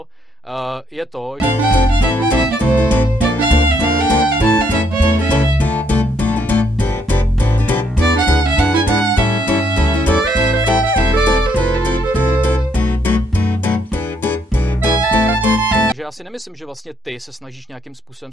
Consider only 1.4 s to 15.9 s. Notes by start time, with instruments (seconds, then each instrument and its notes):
1.41 upright bass A1, steel-string acoustic guitar D3 F3 C4 D4 A4, clarinet D4, violin F5
1.59 steel-string acoustic guitar C4 D4 A4, clarinet D4, violin G5
1.71 upright bass F1, steel-string acoustic guitar D3 F3 C4 D4 A4
1.89 clarinet D4, violin F5
2.01 upright bass A1, steel-string acoustic guitar E3 G3 C4 E4 A4, clarinet C4, violin E5
2.18 clarinet E4, violin G5
2.30 upright bass A#1, steel-string acoustic guitar E3 G3 C4 E4 A4, clarinet C4
2.34 violin E5
2.49 clarinet A#3, violin D5, muted upright bass stroke
2.59 upright bass C2, steel-string acoustic guitar E3 G3 C4 E4 A4, clarinet A3, violin C5
2.77 steel-string acoustic guitar C4 E4 A4
2.90 upright bass A1, steel-string acoustic guitar E3 G3 C4 E4 A4
3.20 upright bass A#1, steel-string acoustic guitar D3 F3 A#3 D4 A4, clarinet A#3, violin D5
3.39 clarinet D4, violin F5
3.50 upright bass D2, steel-string acoustic guitar D3 F3 A#3 D4 A4
3.68 clarinet C4, violin E5
3.79 upright bass E2, steel-string acoustic guitar D3 F3 A#3 D4 A4, clarinet D4
3.83 violin F5
3.99 steel-string acoustic guitar A#3 D4 A4, clarinet D4, violin G5
4.10 upright bass D2, steel-string acoustic guitar D3 F3 A#3 D4 A4
4.29 clarinet D4, violin F5
4.40 upright bass A2, steel-string acoustic guitar C#3 E3 A3 C#4 A4, clarinet E4, violin A5
4.58 clarinet D4, violin F5, muted upright bass stroke
4.69 upright bass F2, steel-string acoustic guitar C#3 E3 A3 C#4 A4, clarinet C#4
4.74 violin E5
4.90 clarinet A3, violin C#5
5.00 upright bass E2, steel-string acoustic guitar C#3 E3 A3 C#4 A4
5.19 steel-string acoustic guitar A3 C#4 A4, clarinet C#4, violin E5
5.29 upright bass C#2, steel-string acoustic guitar C#3 E3 A3 C#4 A4
5.60 upright bass D2, steel-string acoustic guitar D3 A3 D4 F4 A4
5.89 upright bass C2, steel-string acoustic guitar D3 A3 D4 F4 A4
6.19 upright bass A#1, steel-string acoustic guitar D3 A3 D4 F4 A4
6.36 steel-string acoustic guitar D4 F4 A4
6.49 upright bass A1, steel-string acoustic guitar D3 A3 D4 F4 A4
6.79 upright bass G1, steel-string acoustic guitar D3 F3 B3 D4 G4
6.97 muted upright bass stroke
7.08 upright bass F1, steel-string acoustic guitar D3 F3 B3 D4 G4
7.38 upright bass A1, steel-string acoustic guitar D3 F3 B3 D4 G4
7.58 steel-string acoustic guitar B3 D4 G4
7.68 upright bass B1, steel-string acoustic guitar D3 F3 B3 D4 G4
7.97 upright bass E2, steel-string acoustic guitar E3 B3 D4 G#4, clarinet B3
8.01 violin D5
8.16 clarinet D4, violin F#5
8.27 upright bass D2, steel-string acoustic guitar E3 B3 D4 G#4
8.45 clarinet C#4, violin E5
8.56 upright bass F#2, steel-string acoustic guitar E3 B3 D4 G#4, clarinet D4, violin F#5
8.74 steel-string acoustic guitar B3 D4 G#4, clarinet E4, violin G#5
8.87 upright bass G#2, steel-string acoustic guitar E3 B3 D4 G#4, clarinet D4, violin F#5
9.16 upright bass A2, steel-string acoustic guitar E3 G3 C#4 E4 A4, clarinet C#4, violin E5
9.47 upright bass G2, steel-string acoustic guitar E3 G3 C#4 E4 A4
9.76 upright bass D2, steel-string acoustic guitar E3 G3 C#4 E4 A4
9.94 steel-string acoustic guitar C#4 E4 A4
10.06 upright bass E2, steel-string acoustic guitar E3 G3 C#4 E4 A4, clarinet A4, violin D5
10.24 clarinet C5, violin E5, muted upright bass stroke
10.35 upright bass A1, steel-string acoustic guitar E3 G3 C4 E4 A4
10.53 clarinet C5, violin E5
10.65 steel-string acoustic guitar E3 G3 C4 E4 A4, clarinet E5, violin G5
10.83 clarinet E5, violin G5
10.94 upright bass E1, steel-string acoustic guitar E3 G3 C4 E4 A4, clarinet C5, violin E5
11.13 clarinet A4, violin D5
11.26 steel-string acoustic guitar E3 G3 C4 E4 A4
11.43 clarinet A4, violin C5
11.54 upright bass F1, steel-string acoustic guitar F3 C4 E4 A4, clarinet F4, violin B4
11.74 clarinet F4, violin A4
11.85 steel-string acoustic guitar F3 C4 E4 A4
12.03 clarinet A4, violin C5
12.14 upright bass C2, steel-string acoustic guitar F3 C4 E4 A4, clarinet A4, violin C5
12.43 steel-string acoustic guitar F3 C4 E4 A4
12.74 upright bass B1, steel-string acoustic guitar B2 F#3 A3 D#4 F#4
13.05 steel-string acoustic guitar B2 F#3 A3 D#4 F#4
13.33 upright bass F#2, steel-string acoustic guitar B2 F#3 A3 D#4 F#4
13.63 steel-string acoustic guitar B2 F#3 A3 D#4 F#4
13.92 upright bass E2, steel-string acoustic guitar E3 B3 D4 G#4
14.22 steel-string acoustic guitar E3 B3 D4 G#4
14.52 upright bass B1, steel-string acoustic guitar E3 B3 D4 G#4
14.82 steel-string acoustic guitar E3 B3 D4 G#4, clarinet E5, violin G#5
14.99 clarinet E5, violin A5
15.11 upright bass A1, steel-string acoustic guitar E3 A3 C4 E4 A4
15.28 clarinet F5
15.33 violin A5
15.41 steel-string acoustic guitar E3 A3 C4 E4 A4, clarinet A5, violin C6
15.58 clarinet A5, violin C6
15.71 upright bass E1, steel-string acoustic guitar E3 A3 C4 E4 A4, clarinet E5, violin A5
15.88 clarinet E5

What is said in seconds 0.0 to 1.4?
uh, je to,